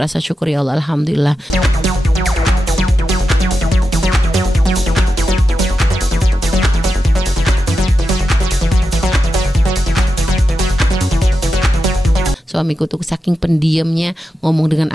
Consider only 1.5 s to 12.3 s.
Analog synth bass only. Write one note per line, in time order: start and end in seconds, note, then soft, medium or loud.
1.53 1.60 F#1 medium
1.74 1.81 F#1 medium
1.84 1.92 F#1 loud
1.95 2.02 F#1 medium
2.15 2.23 A1 medium
2.26 2.33 A1 loud
2.36 2.44 A1 medium
2.57 2.64 F#1 medium
2.67 2.75 F#1 loud
2.78 2.85 F#1 medium
2.99 3.06 F#1 medium
3.09 3.17 F#1 loud
3.19 3.27 F#1 medium
3.40 3.48 F#1 medium
3.51 3.58 F#1 loud
3.61 3.69 F#1 medium
3.82 3.89 F#1 medium
3.92 4.00 F#1 loud
4.03 4.10 F#1 medium
4.24 4.31 F#1 medium
4.34 4.42 F#2 loud
4.44 4.52 F#1 medium
4.65 4.73 F#1 medium
4.76 4.83 F#1 loud
4.86 4.94 F#1 medium
5.07 5.14 F#1 medium
5.17 5.25 F#1 loud
5.28 5.35 F#1 medium
5.49 5.56 F#1 medium
5.59 5.67 F#1 loud
5.69 5.77 F#1 medium
5.90 5.98 F#2 medium
6.01 6.08 F#1 loud
6.11 6.19 F#1 medium
6.32 6.39 F#1 medium
6.42 6.50 F#1 loud
6.53 6.60 F#1 loud
6.74 6.81 F#1 medium
6.84 6.92 F#1 loud
6.94 7.02 F#1 medium
7.15 7.23 F#1 medium
7.26 7.33 F#1 loud
7.36 7.44 F#1 medium
7.57 7.64 F#1 medium
7.67 7.75 F#2 loud
7.78 7.85 F#1 medium
7.99 8.06 F#1 medium
8.09 8.17 F#1 loud
8.19 8.27 F#1 loud
8.40 8.48 F#1 medium
8.51 8.58 F#1 loud
8.61 8.69 F#1 medium
8.82 8.89 A1 medium
8.92 9.00 A1 loud
9.03 9.10 A1 medium
9.24 9.31 F#1 medium
9.34 9.42 F#1 loud
9.44 9.52 F#1 medium
9.65 9.73 F#1 medium
9.76 9.83 F#1 loud
9.86 9.94 F#1 medium
10.07 10.14 F#1 medium
10.17 10.25 F#1 loud
10.28 10.35 F#1 medium
10.49 10.56 F#1 medium
10.59 10.67 F#1 loud
10.69 10.77 F#1 medium
10.90 10.98 F#1 medium
11.01 11.08 F#2 loud
11.11 11.19 F#1 loud
11.32 11.39 F#1 medium
11.42 11.50 F#1 loud
11.53 11.60 F#1 medium
11.74 11.81 F#1 medium
11.84 11.92 F#1 loud
11.95 12.02 F#1 medium
12.15 12.23 F#1 medium
12.26 12.33 F#1 loud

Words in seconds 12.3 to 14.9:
Suamiku tuh saking pendiamnya ngomong dengan